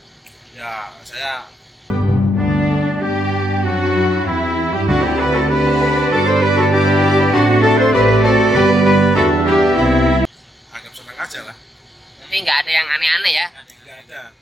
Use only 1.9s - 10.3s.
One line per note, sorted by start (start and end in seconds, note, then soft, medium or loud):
1.90 2.13 G1 medium
1.90 2.13 G2 medium
1.90 1.99 G2 medium
1.90 2.02 D3 medium
1.90 2.15 G3 medium
1.90 2.13 B3 medium
1.90 2.15 B3 medium
1.90 2.13 D4 medium
1.90 2.02 G4 medium
1.90 2.03 G4 medium
1.90 2.02 B4 medium
1.90 2.03 G5 medium
1.90 2.01 D6 medium
2.00 2.07 G2 medium
2.00 2.15 B3 medium
2.00 2.15 G4 medium
2.08 2.15 G2 loud
2.16 2.22 G2 loud
2.24 2.31 G2 loud
2.36 2.98 D2 medium
2.36 3.29 G2 medium
2.36 2.97 D3 medium
2.36 2.67 B3 medium
2.36 2.98 B3 medium
2.36 2.97 D4 medium
2.36 2.98 D4 medium
2.36 3.04 D4 medium
2.36 2.98 D4 medium
2.36 3.03 D5 medium
2.69 2.77 A3 medium
3.01 3.63 G2 medium
3.01 3.64 G3 medium
3.01 3.63 B3 medium
3.01 3.63 D4 medium
3.01 3.65 G4 medium
3.01 3.62 G4 medium
3.01 3.64 G4 medium
3.01 3.63 G4 medium
3.01 3.64 G4 medium
3.01 3.64 G5 loud
3.64 4.26 F#2 medium
3.64 4.25 F#3 medium
3.64 3.95 C4 medium
3.64 4.28 D4 loud
3.64 4.26 F#4 medium
3.64 4.25 F#4 loud
3.64 4.26 F#4 medium
3.64 4.28 F#4 medium
3.64 4.25 F#5 medium
3.95 5.47 E4 medium
4.26 4.72 E2 medium
4.26 4.73 E3 medium
4.26 4.72 C4 medium
4.26 4.73 E4 loud
4.26 4.75 E4 medium
4.26 4.74 E4 medium
4.26 4.72 E4 medium
4.26 4.73 E4 medium
4.26 4.72 E5 medium
4.72 4.89 G2 loud
4.72 4.88 G3 medium
4.72 4.88 E4 medium
4.72 4.79 G4 loud
4.72 4.87 G4 medium
4.72 4.88 G4 medium
4.72 4.87 G4 medium
4.72 4.89 G4 medium
4.72 4.88 G5 medium
4.88 6.08 D2 medium
4.88 5.77 D3 loud
4.88 6.08 A3 medium
4.88 6.08 C4 medium
4.88 5.03 D4 loud
4.88 5.05 F#4 loud
4.88 5.03 F#4 loud
4.88 5.03 A4 medium
4.88 7.29 D5 medium
4.88 5.03 D5 medium
4.88 5.06 F#5 medium
4.88 5.03 F#5 medium
5.03 5.18 E4 medium
5.03 5.18 G4 medium
5.03 5.19 G4 loud
5.03 5.19 C5 medium
5.03 5.19 F#5 medium
5.03 5.19 G5 medium
5.03 5.20 A5 medium
5.19 5.34 G4 medium
5.19 5.35 A4 medium
5.19 5.34 B4 loud
5.19 5.36 B4 loud
5.19 5.35 D5 medium
5.19 5.35 F#5 medium
5.19 5.36 B5 medium
5.34 5.41 F#4 loud
5.34 5.50 A4 loud
5.34 5.52 A4 medium
5.34 5.50 C5 medium
5.34 5.50 F#5 medium
5.34 5.50 A5 medium
5.34 5.51 A5 medium
5.50 6.72 D4 loud
5.50 6.13 G4 loud
5.50 5.64 A4 medium
5.50 6.11 B4 loud
5.50 6.12 B4 loud
5.50 5.64 D5 medium
5.50 5.66 F#5 medium
5.50 6.11 B5 loud
5.66 5.81 C5 medium
5.66 5.81 F#5 medium
5.66 5.81 A5 medium
5.81 5.97 A4 medium
5.81 5.96 D5 medium
5.81 5.97 F#5 medium
5.96 6.12 C5 medium
5.96 6.12 F#5 medium
5.96 6.12 A5 medium
6.11 7.33 G1 medium
6.11 7.31 G3 loud
6.11 7.33 B3 medium
6.11 6.29 F#4 loud
6.11 6.27 A4 loud
6.11 6.19 A4 loud
6.11 6.26 B4 medium
6.11 6.26 D5 medium
6.11 6.26 A5 loud
6.11 6.27 D6 medium
6.27 6.41 A4 loud
6.27 6.42 B4 medium
6.27 6.42 C5 loud
6.27 6.43 C5 loud
6.27 6.42 D5 medium
6.27 6.43 B5 medium
6.27 6.33 C6 loud
6.42 6.49 G4 medium
6.42 6.57 B4 loud
6.42 6.56 B4 medium
6.42 6.56 D5 medium
6.42 6.48 B5 loud
6.42 6.58 D6 medium
6.57 6.64 F#4 loud
6.57 6.72 A4 loud
6.57 6.64 A4 medium
6.57 6.72 B4 medium
6.57 6.72 D5 medium
6.57 6.75 A5 loud
6.57 6.73 B5 medium
6.72 7.31 D4 loud
6.72 7.32 E4 loud
6.72 7.32 G4 loud
6.72 6.87 B4 medium
6.72 6.87 D5 medium
6.72 7.35 G5 loud
6.72 6.87 D6 medium
6.88 7.03 B4 medium
6.88 7.02 D5 medium
6.88 7.03 B5 medium
7.04 7.18 B4 medium
7.04 7.18 D5 medium
7.04 7.18 D6 medium
7.19 7.34 B4 medium
7.19 7.33 D5 medium
7.19 7.34 B5 medium
7.33 7.87 A1 loud
7.33 8.52 A3 loud
7.33 8.54 C4 loud
7.33 7.47 D4 loud
7.33 7.92 D4 loud
7.33 7.62 F#4 loud
7.33 7.63 F#4 loud
7.33 9.17 D5 loud
7.33 7.43 D5 medium
7.33 7.63 F#5 loud
7.33 7.42 C6 medium
7.63 7.80 F#4 loud
7.63 7.79 A4 loud
7.63 7.72 D5 medium
7.63 7.78 A5 loud
7.63 7.73 C6 medium
7.78 7.96 A4 loud
7.78 7.94 C5 loud
7.78 7.85 C5 loud
7.78 7.93 C6 loud
7.93 8.47 A1 loud
7.93 8.55 C4 loud
7.93 8.26 G4 loud
7.93 8.23 B4 loud
7.93 8.02 D5 medium
7.93 8.01 B5 loud
7.93 8.03 C6 medium
8.24 8.55 F#4 loud
8.24 8.54 A4 loud
8.24 8.32 D5 medium
8.24 8.31 A5 loud
8.24 8.33 C6 medium
8.54 9.09 G1 loud
8.54 9.12 G2 loud
8.54 10.25 G3 loud
8.54 9.15 B3 loud
8.54 10.25 B3 loud
8.54 8.69 G4 loud
8.54 8.84 B4 loud
8.54 8.68 B4 loud
8.54 8.63 D5 medium
8.54 8.63 G5 medium
8.54 8.61 B5 loud
8.54 8.63 B5 medium
8.85 9.00 G4 medium
8.85 9.15 B4 loud
8.85 8.93 B4 loud
8.85 8.93 D5 medium
8.85 8.93 G5 medium
8.85 9.17 B5 loud
8.85 8.94 B5 medium
9.15 9.70 E2 loud
9.15 9.77 D4 loud
9.15 9.30 F#4 loud
9.15 9.29 A4 loud
9.15 9.24 A4 loud
9.15 10.25 E5 loud
9.15 9.24 E5 medium
9.15 9.24 G5 medium
9.15 9.48 A5 loud
9.15 9.25 B5 medium
9.46 9.61 E4 medium
9.46 9.77 G4 loud
9.46 9.54 E5 medium
9.46 9.77 G5 loud
9.46 9.54 G5 medium
9.46 9.55 B5 medium
9.77 10.25 C2 medium
9.77 10.19 C4 loud
9.77 10.10 C4 medium
9.77 10.19 E4 loud
9.77 10.25 E4 loud
9.77 9.85 E5 medium
9.77 10.19 E5 medium
9.77 9.85 G5 medium
9.77 9.85 B5 medium
10.09 10.25 E4 medium
10.09 10.18 E5 medium
10.09 10.17 G5 medium
10.09 10.18 B5 medium